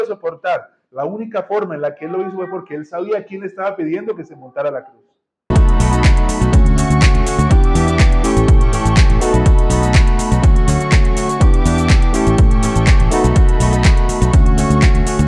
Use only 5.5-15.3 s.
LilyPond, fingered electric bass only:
\new Staff \with { instrumentName = "Fingered electric bass" } { \clef bass \time 4/4 \key b \minor \tempo 4 = 123 r8 b,,8 r8. b,,16 d,8 r16 d,16 r16 d,16 r16 d,16 | r8 e,8 r8. a,,16 a,8 r16 a,,16 r16 a,,16 r16 b,,16 | r8 b,,8 r8. b,,16 r8 d,16 r4 r16 | r8 e,8 r8. a,,16 a,8 r16 a,,16 r16 a,,16 r16 b,,16 |
r8 b,,8 r8. b,,16 d,8 r16 d,16 r16 d,16 r16 d,16 | }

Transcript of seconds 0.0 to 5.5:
soportar. La única forma en la que él lo hizo fue porque él sabía a quién le estaba pidiendo que se montara a la cruz.